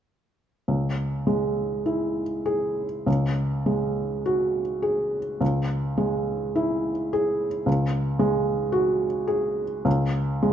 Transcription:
felt piano
0.68 C#2
1.27 G#3
1.86 E4
2.46 G#4
3.06 C#2
3.66 G#3
4.26 F#4
4.82 G#4
5.41 C#2
5.98 G#3
6.55 E4
7.13 G#4
7.66 C#2
8.19 G#3
8.72 F#4
9.28 G#4
9.85 C#2
10.43 G#3

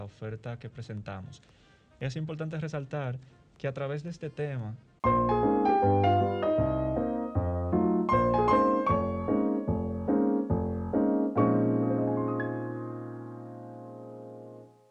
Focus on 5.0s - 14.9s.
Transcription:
grand piano
5.04 A#1 C5 C6
5.29 G#4 G#5
5.43 G#3 A#3 C4 C#4 D#4
5.65 G4 G5
5.82 G2 B3
6.04 F4 F5
6.20 G3 B3 F4
6.43 D#4 D#5
6.58 C2
6.96 A#3 C4 D#4
7.35 F2
7.72 F#3 A3 D#4 F4
8.09 A#1 C6
8.13 C5
8.34 G#5
8.38 G#4
8.48 G#3 A#3 C4 C#4 D#4 C6
8.52 C5
8.87 F1 C#6
8.91 C#5
9.28 G#3 A#3 C4 C#4 D#4
9.68 F1
10.08 G#3 A#3 C4 C#4 D#4
10.50 F1
10.93 G#3 A#3 C4 C#4 D#4
11.36 A#2 F3 G#3 C4 C#4 D#4 C#6
11.82 G#4
11.90 C5
11.98 D#5
12.07 G#5
12.17 C6
12.28 D#6
12.40 G#6

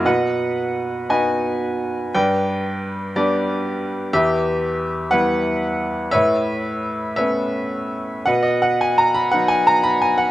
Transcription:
grand piano
0.05 B2 B4 D#5 F#5
1.09 B3 D#4 F#4 B4 D#5 G#5
2.15 G2 B4 D5 G5
3.16 G3 B3 D4 G4 B4 D5
4.13 E2 G4 B4 E5
5.11 G3 B3 E4 B4 F#5
6.11 A2 B4 C#5 E5
7.16 A3 B3 C#4 B4 C#5 E5
8.26 B2 B4 D#5 F#5
8.43 D#5
8.62 F#5
8.81 G#5
8.98 A#5
9.15 B5
9.32 F#3 B3 D#4 F#5
9.48 G#5
9.67 A#5
9.84 B5
10.02 G#5
10.18 F#5

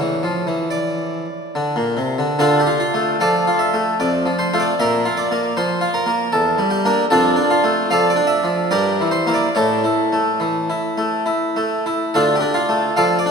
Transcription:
harpsichord
Already playing: C#5
0.00 E3
0.23 F3
0.47 E3
0.71 D5
1.55 D3
1.76 A#2
1.97 C3
2.18 D3
2.39 D3 D4 F4 A4
2.60 G4
2.67 F4
2.80 F4
2.94 A3
3.20 F3 A4 D5 F5
3.47 F4
3.59 E5
3.74 A3
4.00 F2 D5
4.26 F3
4.39 C5
4.53 A3 F4
4.60 D5
4.80 A#2 A#4 E5
5.05 F4
5.17 D5
5.32 A#3
5.57 F3 C5
5.81 F4
5.94 A#4
6.06 A#3
6.33 E2 A4
6.58 G3
6.70 G4
6.85 A#3 D4
7.10 F2 D4 F4 A4
7.36 D4
7.51 F4
7.64 A3
7.90 F3 A4 D5 F5
8.10 D5
8.16 D4
8.27 E5
8.44 F3
8.71 G2 G4 A#4 D5
9.01 E3
9.11 C5
9.27 A#3 E4
9.34 D5
9.55 A2 E4 A4 C#5
9.84 E4
10.13 A3
10.40 E3
10.70 E4
10.98 A3
11.26 E4
11.56 A3
11.86 E4
12.14 D2 D4 F4 A4
12.36 G4
12.41 D4
12.54 F4
12.69 A3
12.96 F3 A4 D5 F5
13.19 D5
13.26 D4

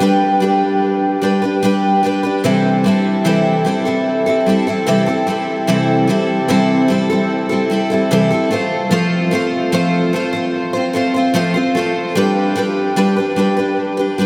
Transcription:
twelve-string acoustic guitar
0.00 G3 D4 G4 B4
0.40 G3 D4 G4 B4
1.22 G3 D4 G4 B4
1.42 D4 G4 B4
1.63 G3 D4 G4 B4
2.03 G3 D4 G4 B4
2.23 D4 G4 B4
2.44 C3 E3 G3 C4 E4 A4
2.84 G3 C4 E4 A4
3.25 C3 E3 G3 C4 E4 A4
3.65 G3 C4 E4 A4
3.85 G3 C4 E4 A4
4.26 G3 C4 E4 A4
4.46 G3 C4 E4 A4
4.67 G3 C4 E4 A4
4.87 C3 E3 G3 C4 E4 A4
5.06 G3 C4 E4 A4
5.27 G3 C4 E4 A4
5.67 C3 E3 G3 C4 E4 A4
6.07 G3 C4 E4 A4
6.48 C3 E3 G3 C4 E4 A4
6.88 G3 C4 E4 A4
7.10 G3 C4 E4 A4
7.49 G3 C4 E4 A4
7.70 G3 C4 E4 A4
7.90 G3 C4 E4 A4
8.11 C3 E3 G3 C4 E4 A4
8.31 G3 C4 E4 A4
8.51 A3 C4 F4 C5
8.91 F3 A3 C4 F4 C5
9.31 A3 C4 F4 C5
9.72 F3 A3 C4 F4 C5
10.13 A3 C4 F4 C5
10.33 C4 F4 C5
10.73 C4 F4 C5
10.93 A3 C4 F4 C5
11.14 C4 F4 C5
11.34 F3 A3 C4 F4 C5
11.54 C4 F4 C5
11.75 A3 C4 F4 C5
12.15 G3 D4 G4 B4
12.56 G3 D4 G4 B4
12.96 G3 D4 G4 B4
13.16 D4 G4 B4
13.36 G3 D4 G4 B4
13.57 D4 G4 B4
13.97 D4 G4 B4
14.18 G3 D4 G4 B4

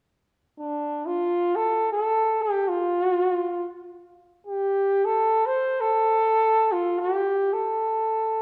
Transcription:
flugelhorn
0.59 D4
1.06 F4
1.56 A4
1.93 A4
2.42 G4
2.69 F4
4.47 G4
5.05 A4
5.46 C5
5.81 A4
6.72 F4
7.00 G4
7.54 A4

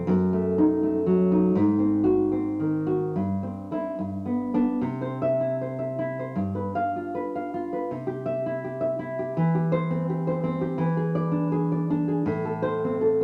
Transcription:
nylon-string guitar
Already playing: A3
0.07 F#2
0.33 A3
0.58 D#4
0.83 A3
1.06 F#3
1.32 D#4
1.55 G#2
1.79 C4
2.04 F#4
2.32 C4
2.60 D#3
2.87 F#4
3.16 G2
3.43 C4
3.71 C4 E4
3.99 G2
4.26 B3
4.54 B3 D4
4.81 C3
5.01 C5
5.22 E5
5.40 E4
5.61 C5
5.79 E5
5.99 E4
6.19 C5
6.35 G2
6.55 B4
6.75 F5
6.96 F4
7.15 B4
7.35 F5
7.54 F4
7.73 B4
7.91 C3
8.07 G4
8.26 E5
8.46 E4
8.64 G4
8.81 E5
8.99 E4
9.19 G4
9.37 E3
9.55 G4
9.72 C5
9.91 C4
10.09 G4
10.27 C5
10.44 C4
10.61 G4
10.78 E3
10.97 G#4
11.15 D5
11.32 D4
11.52 G#4
11.72 D5
11.90 D4
12.08 G#4
12.26 A2
12.45 A4
12.62 C5
12.84 C4
13.01 A4

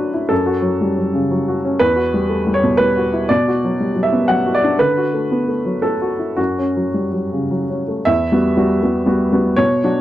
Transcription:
upright piano
Already playing: D3 F#3 D4 E4 F#4 B4
0.14 E4
0.29 F#2 A4
0.46 F#4
0.62 F#3
0.81 G3
0.98 F#3
1.14 C#3
1.31 F#3
1.48 F#4
1.65 C#4
1.79 E2 B4
1.96 F#4
2.14 G3
2.29 A3
2.47 G3
2.54 C#5
2.63 B2
2.77 G3 B4
2.97 F#4
3.13 E4
3.29 B2 D5
3.48 F#4
3.65 F#3
3.80 G3
3.95 F#3
4.03 E5
4.12 B3
4.28 F#3 F#5
4.46 F#4
4.54 D5
4.64 D4
4.79 D3 B4
4.97 F#4
5.14 A3
5.32 B3
5.48 A3
5.66 F#3
5.82 A3 A4
6.02 F#4
6.19 E4
6.37 F#2 F#4
6.58 C#4
6.77 F#3
6.94 G3
7.12 F#3
7.32 C#3
7.51 F#3
7.70 C#4
7.88 A3
8.05 E2 E5
8.32 G3 B3 F#4
8.57 G3 B3 F#4
8.83 G3 B3 F#4
9.06 G3 B3 F#4
9.33 G3 B3 F#4
9.56 B2 C#5
9.84 F#3 D4 F#4

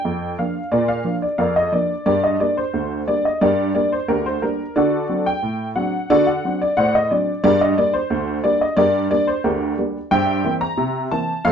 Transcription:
honky-tonk piano
Already playing: G5
0.05 F2
0.39 F3 A#3 D4 F5
0.72 A#2 F4 A#4 D5
0.88 F5
1.05 F3 A#3 D4
1.22 D5
1.38 F2 A#4 D5 F5
1.56 D#5
1.72 F3 A#3 D4 D5
2.06 G2 G4 A#4 D5
2.24 D#5
2.40 G3 A#3 D4 D5
2.57 C5
2.74 D2
3.08 G3 A#3 D4 D5
3.25 D#5
3.41 G2 G4 A#4 D5
3.75 G3 A#3 D4 D5
3.92 C5
4.08 D2 D4 G4 A#4
4.26 C5
4.42 G3 A#3 D4 A#4
4.76 D3 F#4 A4 D5
5.09 F#3 C4 D4
5.26 G5
5.43 A2
5.76 F#3 C4 D4 F#5
6.10 D3 F#4 A4 D5
6.27 F#5
6.45 F#3 C4 D4
6.61 D5
6.77 A2 C5 D5 F#5
6.95 D#5
7.11 F#3 C4 D4 D5
7.44 G2 G4 A#4 D5
7.61 D#5
7.78 G3 A#3 D4 D5
7.94 C5
8.10 D2
8.44 G3 A#3 D4 D5
8.61 D#5
8.77 G2 G4 A#4 D5
9.11 G3 A#3 D4 D5
9.27 C5
9.44 D2 D4 G4 A#4
9.78 G3 A#3 D4
10.11 G2 C5 E5 G5
10.45 E3 A#3 C4
10.61 A#5
10.78 C3
11.11 E3 A#3 C4 A5
11.45 F2 A3 A4 C5 F5

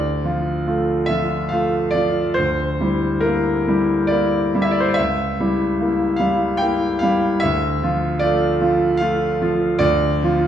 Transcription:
grand piano
Already playing: D2 D5
0.24 F3 F4
0.67 A3 F4
1.06 F3 E5
1.10 F4
1.49 A3 F4 F5
1.91 D5
1.95 F3 F4
2.34 D2 C5
2.80 G3 E4
3.20 A#3 E4 A#4
3.68 G3 E4
4.07 A#3 E4 D5
4.55 G3 E4
4.62 E5
4.71 D5
4.80 C5
4.89 D5
4.94 E5
4.98 C#2
5.40 G3 E4
5.80 A#3 E4
6.16 G3 E4 F5
6.57 A#3 G5
6.61 E4
6.99 G3 E4 F5
7.40 D2 E5
7.83 F3 F4
8.19 A3 F4 D5
8.61 F3 F4
8.97 A3 F5
9.02 F4
9.42 F3 F4
9.78 D2 D5
10.23 F3 F4

